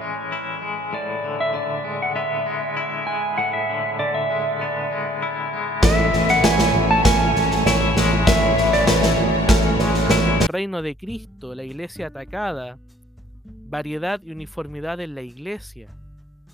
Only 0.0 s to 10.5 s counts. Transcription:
Already playing: E3 C#4 E4 C#5
0.01 G#3
0.32 E4
0.62 G#3
0.93 A2 D5
1.24 D3
1.40 E5
1.54 D3 D5
1.84 G#3
2.02 F#5
2.16 B3 E5
2.46 G#3
2.77 E4
3.07 G#3 G#5
3.38 A2 F#5
3.53 E5
3.69 D3
3.99 D3 D5
4.14 E5
4.30 G#3
4.60 B3 D5
4.92 G#3
5.22 E4
5.53 G#3
5.82 A1 A2 E4 A4 C#5 E5 G#5, kick, snare
6.13 A1 E3, snare
6.28 F#5, snare
6.44 A1 E3 C#5 G#5, snare
6.59 snare
6.75 A1
6.91 A5
7.05 A1 C#4 G#5, kick, snare
7.35 A1 A4, snare
7.51 snare
7.66 A1 E4 C#5, snare
7.97 A1 G#3, snare
8.27 A1 A2 F#4 C#5 E5, kick, snare
8.58 A1 E3, snare
8.73 D5, snare
8.87 A1 E3 B4 C#5, snare
9.03 snare
9.19 A1
9.49 A1 C#4 A4, kick, snare
9.79 A1 G#3 C#5, snare
9.94 snare
10.09 A1 E4 C#5, snare
10.40 A1 G#3 C#5, snare

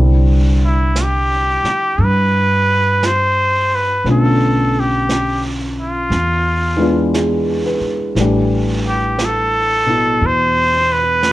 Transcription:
Already playing: C2 D3 G3 C4 D4 E4 G4
0.65 E4
0.96 brush sweep, snare, hi-hat pedal
1.03 G4
1.64 muted upright bass stroke, snare
1.98 G2, brush sweep
2.04 B4
3.03 C5, brush sweep, snare, hi-hat pedal
3.75 B4
4.04 B1 D3 A3 B3 C#4, brush sweep, snare
4.08 F4 A4
4.80 G4
5.09 brush sweep, snare, hi-hat pedal
5.80 F4
6.10 E2, brush sweep, snare
6.77 E3 G#3 B3
6.81 D4 F4
7.14 G#4, brush sweep, snare, hi-hat pedal
7.66 B4
7.80 muted upright bass stroke
8.15 A1 E3 G3 A3, brush sweep, snare
8.20 D4 G4
8.88 G4
9.19 brush sweep, snare, hi-hat pedal
9.25 A4
9.87 B2 E4
10.20 E2, brush sweep
10.27 C5
10.92 B4
11.23 brush sweep, snare, hi-hat pedal

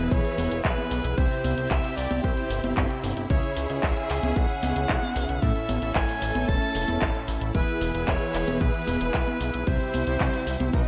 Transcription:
Already playing: E3 B3 E4 G#4 B4 E5
0.11 B1 C#5, kick, closed hi-hat
0.25 closed hi-hat
0.38 E1, open hi-hat, high conga
0.51 E1, closed hi-hat
0.64 B1 B4, kick, clap, closed hi-hat
0.78 closed hi-hat, high conga
0.91 B1, open hi-hat
1.04 B1, closed hi-hat
1.17 C2 C3 C4 E4 G4 C5 E5, kick, closed hi-hat
1.31 closed hi-hat
1.44 C2, open hi-hat, high conga
1.58 C2 C3 C4 E4 G4 E5, closed hi-hat
1.70 C2 E5, kick, clap, closed hi-hat
1.84 open hi-hat
1.97 C2 D5, open hi-hat
2.11 C2, closed hi-hat, high conga
2.24 C2 C5, kick, closed hi-hat
2.37 closed hi-hat
2.50 G1, open hi-hat
2.64 G1, closed hi-hat, high conga
2.77 G1, kick, clap, closed hi-hat
2.90 closed hi-hat
3.04 G1, open hi-hat
3.17 G1, closed hi-hat
3.30 C#2 C#3 C#4 E4 G#4 C#5 E5, kick, closed hi-hat
3.43 closed hi-hat
3.56 C#2, open hi-hat
3.70 C#2 C#3 C#4 E4 G#4 E5, closed hi-hat
3.83 C#2 E5, kick, clap, closed hi-hat
3.96 closed hi-hat
4.10 C#2, clap, open hi-hat
4.23 C#2, closed hi-hat, high conga
4.36 B1 F#5, kick, closed hi-hat
4.49 closed hi-hat
4.63 C#2, open hi-hat, high conga
4.76 C#2, closed hi-hat
4.89 B1, kick, clap, closed hi-hat
5.03 closed hi-hat, high conga
5.16 B1, open hi-hat
5.29 B1, closed hi-hat
5.42 A2 C#4 E4 A4 E5, kick, closed hi-hat
5.56 closed hi-hat
5.69 A1, open hi-hat, high conga
5.82 A1 A2 C#4 E4 A4 E5, closed hi-hat
5.95 A1 G#5, kick, clap, closed hi-hat
6.09 open hi-hat
6.22 A1, open hi-hat
6.35 A1, closed hi-hat, high conga
6.49 E1 A5, kick, closed hi-hat
6.62 closed hi-hat
6.75 E1, open hi-hat
6.88 E1, closed hi-hat, high conga
7.01 A1, kick, clap, closed hi-hat
7.15 closed hi-hat
7.28 A1, open hi-hat
7.41 A1, closed hi-hat
7.55 E1 E3 B3 E4 G#4 B4 E5, kick, closed hi-hat
7.68 closed hi-hat
7.81 E1, open hi-hat
7.95 E1 E3 B3 E4 G#4 E5, closed hi-hat
8.08 E1 C#5, kick, clap, closed hi-hat
8.21 closed hi-hat
8.34 E1, clap, open hi-hat
8.48 E1, closed hi-hat, high conga
8.61 B1 B4, kick, closed hi-hat
8.74 closed hi-hat
8.88 E1, open hi-hat, high conga
9.01 E1, closed hi-hat
9.14 B1, kick, clap, closed hi-hat
9.27 closed hi-hat, high conga
9.41 B1, open hi-hat
9.54 B1, closed hi-hat
9.67 C2 C3 G3 C4 E4 G4 C5 E5, kick, closed hi-hat
9.80 closed hi-hat
9.94 C2, open hi-hat, high conga
10.07 C2 C3 C4 E4 G4 E5, closed hi-hat
10.20 C2, kick, clap, closed hi-hat
10.33 open hi-hat
10.47 C2, open hi-hat
10.60 C2, closed hi-hat, high conga
10.73 B1 B2 F#3 B3 D#4 F#4 B4 D#5, kick, closed hi-hat

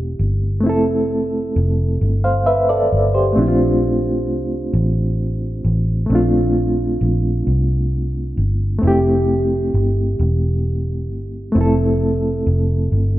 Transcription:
Already playing: E1 A3 C4 E4 G4
0.19 G1
0.60 A3 C4
0.65 F1 E4
0.69 A4
1.56 F1
2.01 G1
2.24 C5 F5
2.46 B4 E5
2.69 A4 D5
2.92 G1
3.14 G4 C5
3.33 A3 C4
3.37 A#1 D4
3.42 E4
3.48 F4
4.28 C2
4.73 A1
5.65 A1
6.06 A#1 A3 C4
6.12 D4 F4
7.01 A#1
7.47 C2
8.37 G1
8.79 A3 C4
8.83 F1 E4
8.87 G4
9.74 G1
10.19 E1
11.10 G1
11.52 F1 A3 C4
11.58 E4 A4
12.47 F1
12.92 G1

